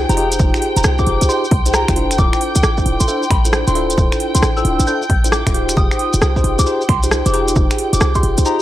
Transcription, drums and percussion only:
0.09 closed hi-hat medium
0.09 maracas soft
0.17 open hi-hat loud
0.32 closed hi-hat medium
0.32 maracas medium
0.39 kick loud
0.39 maracas medium
0.54 finger snap medium
0.54 maracas soft
0.62 open hi-hat loud
0.76 closed hi-hat medium
0.76 maracas medium
0.84 cross-stick loud
0.84 maracas medium
0.98 kick medium
0.98 maracas soft
1.07 open hi-hat loud
1.21 closed hi-hat medium
1.21 maracas medium
1.29 maracas medium
1.44 maracas soft
1.51 kick loud
1.51 open hi-hat loud
1.66 closed hi-hat medium
1.66 maracas medium
1.74 cross-stick loud
1.74 maracas medium
1.88 finger snap medium
1.88 kick medium
1.88 closed hi-hat medium
1.88 maracas soft
1.96 open hi-hat loud
2.11 finger snap soft
2.11 closed hi-hat medium
2.11 maracas medium
2.18 kick loud
2.18 maracas medium
2.33 finger snap medium
2.33 maracas soft
2.41 open hi-hat loud
2.55 closed hi-hat medium
2.55 maracas medium
2.63 cross-stick loud
2.63 maracas medium
2.77 kick medium
2.77 maracas soft
2.86 open hi-hat loud
3.00 closed hi-hat medium
3.00 maracas medium
3.08 maracas medium
3.23 maracas soft
3.30 finger snap medium
3.30 kick loud
3.30 open hi-hat loud
3.45 closed hi-hat medium
3.45 maracas medium
3.53 cross-stick loud
3.53 maracas medium
3.67 closed hi-hat medium
3.67 maracas soft
3.75 open hi-hat loud
3.90 closed hi-hat medium
3.90 maracas medium
3.98 kick loud
3.98 maracas medium
4.12 finger snap medium
4.12 maracas soft
4.20 open hi-hat loud
4.35 closed hi-hat medium
4.35 maracas medium
4.43 cross-stick loud
4.43 maracas medium
4.57 maracas soft
4.65 open hi-hat loud
4.80 closed hi-hat medium
4.80 maracas medium
4.87 maracas medium
5.02 maracas soft
5.10 kick loud
5.10 open hi-hat loud
5.24 closed hi-hat medium
5.24 maracas medium
5.32 cross-stick loud
5.32 maracas medium
5.47 finger snap medium
5.47 kick medium
5.47 closed hi-hat medium
5.47 maracas soft
5.54 open hi-hat loud
5.69 finger snap soft
5.69 closed hi-hat medium
5.69 maracas medium
5.77 kick loud
5.77 maracas medium
5.91 finger snap medium
5.91 maracas soft
5.99 open hi-hat loud
6.13 closed hi-hat medium
6.13 maracas medium
6.22 cross-stick loud
6.22 maracas medium
6.36 kick medium
6.36 maracas soft
6.44 open hi-hat loud
6.59 closed hi-hat medium
6.59 maracas medium
6.66 maracas medium
6.81 maracas soft
6.89 finger snap medium
6.89 kick loud
6.89 open hi-hat loud
7.03 closed hi-hat medium
7.03 maracas medium
7.11 cross-stick loud
7.11 maracas medium
7.26 closed hi-hat medium
7.26 maracas soft
7.34 open hi-hat loud
7.48 closed hi-hat medium
7.48 maracas medium
7.56 kick loud
7.56 maracas medium
7.71 finger snap medium
7.71 closed hi-hat soft
7.71 maracas soft
7.78 open hi-hat loud
7.93 closed hi-hat medium
7.93 maracas medium
8.00 cross-stick loud
8.00 maracas medium
8.15 kick medium
8.15 closed hi-hat soft
8.15 maracas soft
8.23 open hi-hat loud
8.37 closed hi-hat medium
8.37 maracas medium
8.45 maracas medium

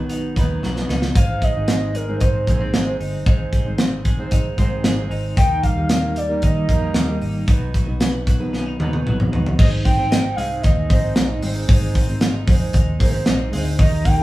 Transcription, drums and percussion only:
0.10 closed hi-hat medium
0.36 kick medium
0.36 closed hi-hat medium
0.63 snare medium
0.76 snare medium
0.89 snare medium
1.02 snare medium
1.15 kick loud
1.15 closed hi-hat loud
1.42 kick medium
1.42 closed hi-hat medium
1.68 snare loud
1.68 closed hi-hat medium
1.95 closed hi-hat medium
2.20 kick medium
2.20 closed hi-hat medium
2.47 kick medium
2.47 closed hi-hat medium
2.74 snare loud
2.74 closed hi-hat medium
3.01 open hi-hat soft
3.26 kick loud
3.26 closed hi-hat medium
3.53 kick medium
3.53 closed hi-hat medium
3.78 snare loud
3.78 closed hi-hat medium
4.05 kick medium
4.05 closed hi-hat medium
4.31 kick medium
4.31 closed hi-hat medium
4.58 kick medium
4.58 closed hi-hat medium
4.84 snare loud
4.84 closed hi-hat medium
5.11 open hi-hat soft
5.37 kick loud
5.37 closed hi-hat medium
5.63 kick medium
5.63 closed hi-hat medium
5.89 snare loud
5.89 closed hi-hat medium
6.16 closed hi-hat medium
6.42 kick medium
6.42 closed hi-hat medium
6.69 kick medium
6.69 closed hi-hat medium
6.94 snare loud
6.94 closed hi-hat medium
7.21 open hi-hat soft
7.48 kick loud
7.48 closed hi-hat medium
7.74 kick medium
7.74 closed hi-hat medium
8.00 snare loud
8.00 closed hi-hat medium
8.27 kick medium
8.27 closed hi-hat medium
8.54 snare soft
8.80 high tom medium
8.93 high tom medium
9.07 mid tom medium
9.20 mid tom medium
9.33 floor tom medium
9.46 floor tom medium
9.59 kick loud
9.59 crash loud
9.85 kick medium
9.85 hi-hat pedal medium
9.85 open hi-hat medium
10.12 snare loud
10.12 hi-hat pedal medium
10.12 open hi-hat loud
10.38 hi-hat pedal medium
10.38 open hi-hat medium
10.63 kick loud
10.63 snare soft
10.63 hi-hat pedal medium
10.63 open hi-hat medium
10.90 kick medium
10.90 hi-hat pedal medium
10.90 open hi-hat medium
11.16 snare loud
11.16 hi-hat pedal medium
11.16 open hi-hat medium
11.42 hi-hat pedal medium
11.42 open hi-hat medium
11.69 kick loud
11.69 hi-hat pedal medium
11.69 open hi-hat loud
11.95 kick medium
11.95 hi-hat pedal medium
11.95 open hi-hat medium
12.21 snare loud
12.21 hi-hat pedal medium
12.21 open hi-hat loud
12.48 kick loud
12.48 hi-hat pedal medium
12.48 open hi-hat medium
12.73 kick loud
12.73 hi-hat pedal medium
12.73 open hi-hat medium
13.00 kick loud
13.00 hi-hat pedal medium
13.00 open hi-hat medium
13.26 snare loud
13.26 hi-hat pedal medium
13.26 open hi-hat medium
13.53 hi-hat pedal medium
13.53 open hi-hat medium
13.79 kick loud
13.79 hi-hat pedal medium
13.79 open hi-hat loud
14.05 kick medium
14.05 hi-hat pedal medium
14.05 open hi-hat medium

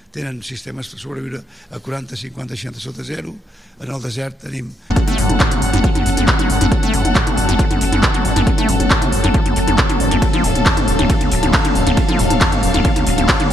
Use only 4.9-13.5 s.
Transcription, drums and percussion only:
4.96 kick loud
4.96 closed hi-hat medium
5.08 closed hi-hat medium
5.08 mid tom medium
5.18 open hi-hat loud
5.29 closed hi-hat medium
5.29 mid tom medium
5.40 kick loud
5.40 clap loud
5.40 closed hi-hat medium
5.51 closed hi-hat medium
5.51 mid tom medium
5.62 open hi-hat medium
5.73 closed hi-hat medium
5.73 mid tom medium
5.84 kick loud
5.84 closed hi-hat medium
5.95 closed hi-hat medium
5.95 mid tom medium
6.06 open hi-hat loud
6.17 closed hi-hat medium
6.17 mid tom medium
6.28 kick loud
6.28 clap loud
6.28 closed hi-hat medium
6.39 closed hi-hat medium
6.39 mid tom medium
6.50 open hi-hat loud
6.61 closed hi-hat medium
6.61 mid tom medium
6.72 kick loud
6.72 closed hi-hat medium
6.83 closed hi-hat medium
6.83 mid tom medium
6.94 open hi-hat loud
7.05 closed hi-hat medium
7.05 mid tom medium
7.15 kick loud
7.15 clap loud
7.15 closed hi-hat medium
7.27 closed hi-hat medium
7.27 mid tom loud
7.37 open hi-hat loud
7.49 closed hi-hat medium
7.49 mid tom medium
7.59 kick loud
7.59 closed hi-hat medium
7.71 closed hi-hat medium
7.71 mid tom medium
7.81 open hi-hat loud
7.92 closed hi-hat medium
7.92 mid tom loud
8.03 kick loud
8.03 clap loud
8.03 closed hi-hat medium
8.14 closed hi-hat medium
8.14 mid tom medium
8.25 open hi-hat medium
8.36 closed hi-hat medium
8.36 mid tom loud
8.47 kick loud
8.47 closed hi-hat medium
8.58 closed hi-hat medium
8.58 mid tom medium
8.69 open hi-hat loud
8.80 closed hi-hat medium
8.80 mid tom medium
8.90 kick loud
8.90 clap loud
8.90 closed hi-hat medium
9.02 closed hi-hat medium
9.02 mid tom loud
9.12 open hi-hat loud
9.24 closed hi-hat medium
9.24 mid tom medium
9.34 kick loud
9.34 closed hi-hat medium
9.46 closed hi-hat medium
9.46 mid tom medium
9.56 open hi-hat loud
9.68 closed hi-hat medium
9.68 mid tom medium
9.78 kick loud
9.78 clap loud
9.78 closed hi-hat medium
9.90 closed hi-hat medium
9.90 mid tom loud
10.00 open hi-hat medium
10.11 closed hi-hat medium
10.11 mid tom medium
10.22 kick loud
10.22 closed hi-hat medium
10.22 ride medium
10.33 closed hi-hat medium
10.33 mid tom loud
10.44 open hi-hat loud
10.55 closed hi-hat medium
10.55 mid tom medium
10.66 kick loud
10.66 clap loud
10.66 closed hi-hat medium
10.66 ride medium
10.77 closed hi-hat medium
10.77 mid tom loud
10.88 open hi-hat loud
10.99 closed hi-hat medium
10.99 mid tom loud
11.10 kick loud
11.10 closed hi-hat medium
11.10 ride medium
11.21 closed hi-hat medium
11.21 mid tom medium
11.32 open hi-hat loud
11.43 closed hi-hat medium
11.43 mid tom loud
11.53 kick loud
11.53 clap loud
11.53 closed hi-hat medium
11.53 ride medium
11.65 closed hi-hat medium
11.65 mid tom loud
11.75 open hi-hat medium
11.87 closed hi-hat medium
11.87 mid tom medium
11.97 kick loud
11.97 closed hi-hat medium
11.97 ride medium
12.09 closed hi-hat medium
12.09 mid tom loud
12.19 open hi-hat loud
12.30 closed hi-hat medium
12.30 mid tom loud
12.41 kick loud
12.41 clap loud
12.41 closed hi-hat medium
12.41 ride medium
12.52 closed hi-hat medium
12.52 mid tom medium
12.63 open hi-hat medium
12.74 closed hi-hat medium
12.74 mid tom medium
12.85 kick loud
12.85 closed hi-hat medium
12.85 ride medium
12.96 closed hi-hat medium
12.96 mid tom loud
13.07 open hi-hat loud
13.18 closed hi-hat medium
13.18 mid tom medium
13.29 kick loud
13.29 clap loud
13.29 closed hi-hat medium
13.29 ride medium
13.40 closed hi-hat medium
13.40 mid tom loud

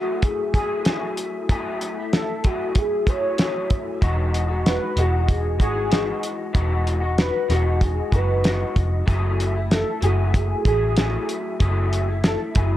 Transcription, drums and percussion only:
0.22 kick medium
0.22 closed hi-hat medium
0.54 kick medium
0.54 closed hi-hat medium
0.85 snare loud
0.85 closed hi-hat medium
1.17 closed hi-hat medium
1.49 kick medium
1.49 closed hi-hat medium
1.81 closed hi-hat medium
2.13 snare loud
2.13 closed hi-hat medium
2.44 kick medium
2.44 closed hi-hat medium
2.75 kick medium
2.75 closed hi-hat medium
3.07 kick medium
3.07 closed hi-hat medium
3.38 snare medium
3.38 closed hi-hat medium
3.70 kick medium
3.70 closed hi-hat medium
4.02 kick medium
4.02 closed hi-hat medium
4.34 closed hi-hat medium
4.66 snare medium
4.66 closed hi-hat medium
4.97 closed hi-hat medium
5.29 kick medium
5.29 closed hi-hat medium
5.60 kick medium
5.60 closed hi-hat medium
5.92 snare medium
5.92 closed hi-hat medium
6.23 closed hi-hat medium
6.55 kick medium
6.55 closed hi-hat medium
6.87 closed hi-hat medium
7.18 snare loud
7.18 closed hi-hat medium
7.50 snare soft
7.50 closed hi-hat medium
7.81 kick medium
7.81 closed hi-hat medium
8.12 kick medium
8.12 closed hi-hat medium
8.44 snare loud
8.44 closed hi-hat medium
8.76 kick medium
8.76 closed hi-hat medium
9.08 kick medium
9.08 closed hi-hat medium
9.40 closed hi-hat medium
9.71 snare medium
9.71 closed hi-hat medium
10.02 closed hi-hat medium
10.34 kick medium
10.34 closed hi-hat medium
10.65 kick medium
10.65 closed hi-hat medium
10.97 snare loud
10.97 closed hi-hat medium
11.29 closed hi-hat medium
11.60 kick medium
11.60 closed hi-hat medium
11.93 closed hi-hat medium
12.24 snare loud
12.24 closed hi-hat medium
12.55 kick medium
12.55 closed hi-hat medium

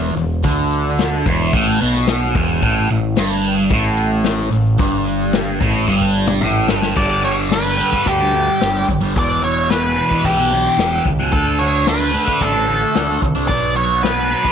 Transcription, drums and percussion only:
0.17 open hi-hat soft
0.17 shaker medium
0.32 shaker soft
0.44 kick loud
0.44 open hi-hat medium
0.44 shaker medium
0.71 open hi-hat soft
0.71 shaker medium
0.99 snare loud
0.99 open hi-hat medium
0.99 shaker medium
1.26 kick loud
1.26 open hi-hat medium
1.26 shaker medium
1.53 kick loud
1.53 open hi-hat medium
1.53 shaker medium
1.80 open hi-hat medium
1.80 shaker medium
1.94 snare soft
1.94 shaker soft
2.07 snare loud
2.07 open hi-hat medium
2.07 shaker medium
2.35 kick loud
2.35 open hi-hat medium
2.49 shaker soft
2.61 kick loud
2.61 open hi-hat medium
2.61 shaker medium
2.88 open hi-hat soft
2.88 shaker medium
3.16 snare loud
3.16 open hi-hat medium
3.16 shaker medium
3.43 open hi-hat soft
3.43 shaker medium
3.70 kick loud
3.70 open hi-hat medium
3.70 shaker medium
3.96 open hi-hat soft
3.96 shaker medium
4.12 shaker soft
4.24 snare loud
4.24 open hi-hat medium
4.24 shaker medium
4.52 open hi-hat medium
4.52 shaker medium
4.66 shaker soft
4.79 kick loud
4.79 open hi-hat medium
4.79 shaker medium
5.07 open hi-hat soft
5.07 shaker medium
5.20 shaker soft
5.33 snare loud
5.33 open hi-hat medium
5.33 shaker medium
5.60 kick loud
5.60 open hi-hat soft
5.60 shaker loud
5.75 shaker soft
5.87 kick medium
5.87 shaker medium
6.01 kick medium
6.15 shaker medium
6.27 mid tom medium
6.27 shaker soft
6.41 mid tom medium
6.41 shaker medium
6.68 snare medium
6.68 shaker loud
6.82 snare medium
6.82 shaker soft
6.95 kick loud
6.95 crash medium
6.95 shaker medium
7.25 shaker medium
7.51 snare loud
7.51 open hi-hat soft
7.51 shaker medium
7.78 shaker medium
7.93 kick medium
8.05 kick medium
8.05 open hi-hat soft
8.05 shaker medium
8.34 shaker medium
8.61 snare loud
8.61 open hi-hat soft
8.61 shaker medium
8.89 kick medium
8.89 shaker medium
9.16 kick loud
9.16 open hi-hat soft
9.16 shaker medium
9.43 shaker medium
9.70 snare loud
9.70 open hi-hat soft
9.70 shaker medium
9.96 shaker medium
10.11 kick medium
10.24 kick medium
10.24 open hi-hat medium
10.24 shaker medium
10.52 shaker medium
10.78 snare loud
10.78 open hi-hat soft
10.78 shaker medium
11.05 kick medium
11.05 shaker medium
11.32 kick loud
11.32 open hi-hat soft
11.32 shaker medium
11.59 shaker medium
11.86 snare loud
11.86 open hi-hat soft
11.86 shaker medium
12.14 shaker medium
12.28 kick medium
12.41 kick medium
12.41 open hi-hat soft
12.41 shaker medium
12.68 shaker medium
12.95 snare loud
12.95 open hi-hat soft
12.95 shaker medium
13.22 kick medium
13.22 shaker medium
13.48 kick loud
13.48 open hi-hat soft
13.48 shaker medium
13.78 shaker medium
14.04 snare loud
14.04 open hi-hat soft
14.04 shaker medium
14.33 shaker medium
14.45 kick medium

